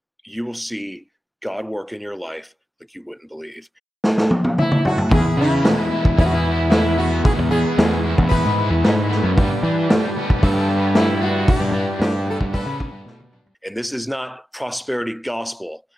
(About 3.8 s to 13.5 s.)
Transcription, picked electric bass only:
5.12 E2
5.37 C#3
6.18 E2
7.39 E2
7.51 E2
7.78 E2
8.18 E2
8.45 G#2
8.70 E2
8.84 G#2
9.24 F#2
9.38 G2
9.63 E3
10.43 G2
11.60 G2
11.72 G2
12.00 G2
12.41 G2
12.66 C#3
12.92 G2
13.05 B2
13.46 G3

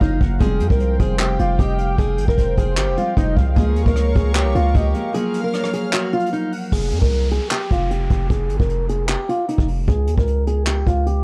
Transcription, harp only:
Already playing: F3 F#3 A#3 C#4 F4
0.39 F3 G3 G#3 C4 F4
2.96 F3 G3 G#3 C4 F4
3.55 F3 G#3 A#3 C#4 F4
4.94 F3 G#3 A#3 C#4 F4
5.12 F3 F#3 A#3 C#4 F4

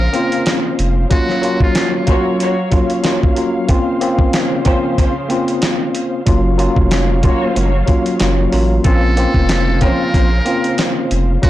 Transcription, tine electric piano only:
0.13 A#3 C4 C#4 F4
1.10 F#3 A#3 C#4 F4
1.42 F#3 A#3 C#4 F4
2.06 F#3 A#3 C#4 F4
2.70 F#3 A#3 C#4 F4
3.03 F#3 A#3 C#4 F4
3.35 F#3 A#3 C#4 F4
3.68 A#3 C4 C#4 F4
4.00 A#3 C4 C#4 F4
4.65 A#3 C4 C#4 F4
5.29 A#3 C4 C#4 F4
6.26 F#3 A#3 C#4 F4
6.57 F#3 A#3 C#4 F4
7.22 F#3 A#3 C#4 F4
7.86 F#3 A#3 C#4 F4
8.19 F#3 A#3 C#4 F4
8.51 F#3 A#3 C#4 F4
8.84 A#3 C4 C#4 F4
9.17 A#3 C4 C#4 F4
9.81 A#3 C4 C#4 F4
10.45 A#3 C4 C#4 F4
11.42 F#3 A#3 C#4 F4

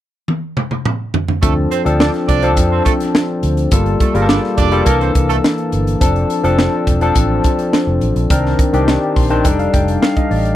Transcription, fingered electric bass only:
1.43 D2
1.86 D2
2.29 C2
2.57 F2
3.43 D2
3.72 G1
4.15 G1
4.58 F1
4.86 C2
5.15 C2
5.73 G1
6.01 F1
6.44 F1
6.87 E1
7.16 A1
7.87 F1
8.02 A1
8.16 A#1
8.30 C2
8.73 C2
9.16 A#1
9.45 F1
9.74 F1
10.31 A1

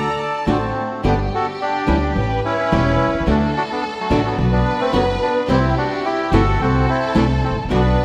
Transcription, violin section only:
Already playing: A#5
0.19 A5
1.03 G4
2.15 B4
3.28 A4
4.38 B4
5.49 G4
6.59 A4
7.71 B4

